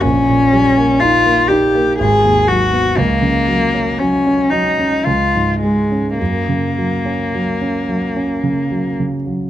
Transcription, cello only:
X:1
M:3/4
L:1/8
Q:1/4=57
K:F#
V:1 name="Cello"
C2 E =G ^G F | A,2 C D E G, | A,4- A, z |]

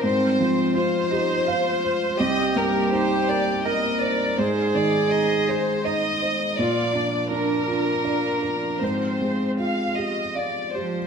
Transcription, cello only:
X:1
M:3/4
L:1/8
Q:1/4=82
K:Fdor
V:1 name="Cello"
C2 F E F2 | G4 B2 | A4 E z | F D4- D |
C4 z F, |]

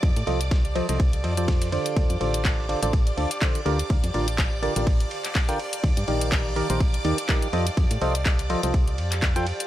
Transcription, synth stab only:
X:1
M:4/4
L:1/16
Q:"Swing 16ths" 1/4=124
K:Fmix
V:1 name="Synth stab"
z2 [F,FAce] z3 [F,FAce] [F,FAce] z2 [F,FAce] [F,FAcd]3 [D,FAcd]2- | [D,FAcd]2 [D,FAcd]4 [D,FAcd] [D,FAcd] z2 [D,FAcd] z [D,FAcd]2 [D,FGBd] z | z2 [D,FGBd] z3 [D,FGBd] [D,FGBd] z4 z [D,FGBg] z2 | z2 [E,EGBd]4 [E,EGBd] [E,EGBc] z2 [E,EGBd] z [F,EGBd]2 [F,FAce] z |
z2 [F,FAce] z3 [F,FAce] [F,FAce] z4 z [F,FAcg] z2 |]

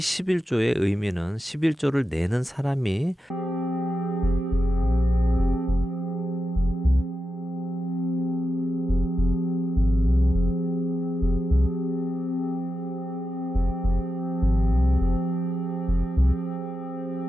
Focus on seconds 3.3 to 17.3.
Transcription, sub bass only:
X:1
M:4/4
L:1/8
Q:"Swing 16ths" 1/4=103
K:Fm
V:1 name="Sub bass" clef=bass
z3 F,,, F,,, B,,,2 F,,, | F,,, z2 F,,, C,, z3 | z3 F,,, F,,, z A,,, C,, | F,,, z2 F,,, C,, z3 |
z3 F,,, F,,, z A,,, C,, | F,,, z2 F,,, C,, z3 |]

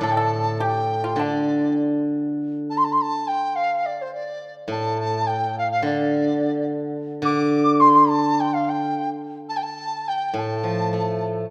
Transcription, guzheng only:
X:1
M:4/4
L:1/8
Q:1/4=105
K:none
V:1 name="Guzheng" clef=bass
[A,,D,A,D]4 D,4- | D,2 z6 | A,,4 D,4- | D, D,6 z |
z4 A,, F, A,2 |]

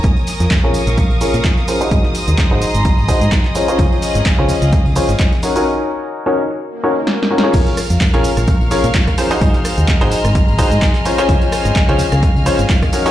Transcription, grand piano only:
X:1
M:4/4
L:1/16
Q:"Swing 16ths" 1/4=128
K:Bbm
V:1 name="Grand piano"
z4 z [DFABd] z4 [DFABd] z3 [DFABc] [EGAce]- | [EGAce]4- [EGAce] [EGAce] z4 [EGAce] z3 [DFAcd] [DFAcd]- | [DFAcd]4- [DFAcd] [DFAcd] z4 [DFAcd] z3 [DEGBd] [DEGBd]- | [DEGBd]4- [DEGBd] [DEGBd] z4 [DEGBd] z3 [DEGBd] [DFABd]- |
[DFABd]2 z3 [DFABd] z4 [DFABd] z3 [DFABc] [EGAce]- | [EGAce]4- [EGAce] [EGAce] z4 [EGAce] z3 [DFAcd] [DFAcd]- | [DFAcd]4- [DFAcd] [DFAcd] z4 [DFAcd] z3 [DEGBd] [DEGBd] |]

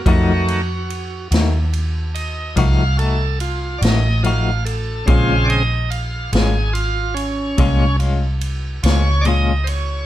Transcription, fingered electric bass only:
X:1
M:12/8
L:1/8
Q:3/8=48
K:Bbm
V:1 name="Fingered electric bass" clef=bass
F,,3 E,,3 C,,3 =A,,,3 | B,,,3 A,,,3 C,,3 D,,3 |]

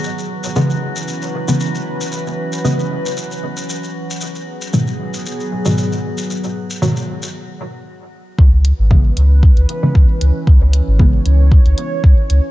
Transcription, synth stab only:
X:1
M:4/4
L:1/16
Q:"Swing 16ths" 1/4=115
K:C#m
V:1 name="Synth stab" clef=bass
z4 [C,E,G,B,] z6 [C,E,G,B,]4- [C,E,G,B,]- | [C,E,G,B,]4 [C,E,G,B,] z8 z3 | z4 [G,,B,,D,F,] z6 [G,,B,,D,F,]4- [G,,B,,D,F,]- | [G,,B,,D,F,]4 [G,,B,,D,F,] z8 z3 |
z4 [C,E,G,B,] z6 [C,E,G,B,]4- [C,E,G,B,]- | [C,E,G,B,]4 [C,E,G,B,] z8 z3 |]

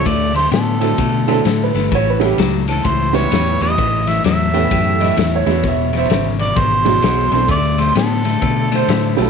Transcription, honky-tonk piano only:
X:1
M:4/4
L:1/8
Q:"Swing" 1/4=129
K:Amix
V:1 name="Honky-tonk piano"
z3 [F,=CDEA] z [F,CDEA] z2 | z [G,B,CEA] z3 [G,B,CEB]3 | z3 [B,CEGA]3 z [^G,B,DEF] | z4 z [F,^G,DEF]2 [A,=CDEA] |
z6 z [G,B,CEF] |]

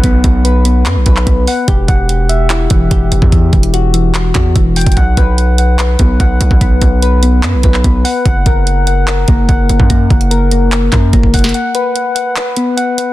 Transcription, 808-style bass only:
X:1
M:4/4
L:1/16
Q:1/4=146
K:F#phr
V:1 name="808-style bass" clef=bass
B,,,2 B,,,6 F,, B,,, B,,,2 B,,,2 z2 | E,,,2 E,,,8 E,,,2 E,,,2 E,,, E,,- | E,,2 E,,,8 E,,2 E,,,3 E,,, | B,,,2 B,,,8 B,,,2 B,,,2 B,,, B,,,- |
B,,,2 B,,,6 F,, B,,, B,,,2 B,,,2 z2 | F,,,2 F,,,8 F,,,2 F,,,2 F,,, F,,- | F,,2 F,,,8 F,,2 F,,,4 | z16 |]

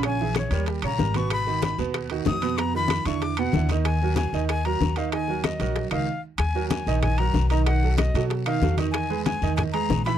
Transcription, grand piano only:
X:1
M:4/4
L:1/8
Q:1/4=189
K:Ebm
V:1 name="Grand piano"
[D,Dd] [_F,_FA]2 [=G,=GB]2 [D,Dd] [G,GB] [C,Cc]- | [C,Cc] [E,EG]2 [C,Cc]2 [E,EG]2 [C,Cc] | [=B,,=B,=B] [^D,^D^E]2 [=D,=D_F]2 [B,,B,B] [D,D=E] [_E,_Ee]- | [E,Ee] [G,GB]2 [E,Ee]2 [G,GB]2 [E,Ee] |
[E,Ee] [G,GB]2 [G,GB]2 [E,Ee] z2 | z [G,GB]2 [E,Ee]2 [G,GB]2 [E,Ee] | [^D,^D^d] [^F,^F=A]2 [F,FA]2 [D,Dd] [F,FA] [D,Dd]- | [^D,^D^d] [^G,^G=B]2 [D,Dd]2 [G,GB]2 [=E,=E=e] |]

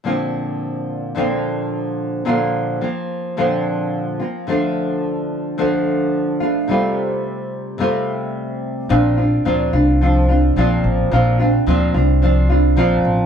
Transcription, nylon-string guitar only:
X:1
M:4/4
L:1/8
Q:"Swing 16ths" 1/4=108
K:Bb
V:1 name="Nylon-string guitar"
[B,,D,F,B,CF]4 [B,,D,F,B,CF]4 | [B,,D,F,B,CF]2 [F,B,CF]2 [B,,D,F,B,CF]3 [F,B,CF] | [D,F,A,DF]4 [D,F,A,DF]3 [A,DF] | [C,G,A,CF]4 [C,G,A,CF]4 |
[B,,F,CDF] [CDF] [B,,F,CDF] [CDF] [F,CDF] [CDF] [B,,F,CDF]2 | [B,,F,CDF] [CDF] [B,,F,CDF] [CDF] [F,CDF] [CDF] [B,,F,CDF]2 |]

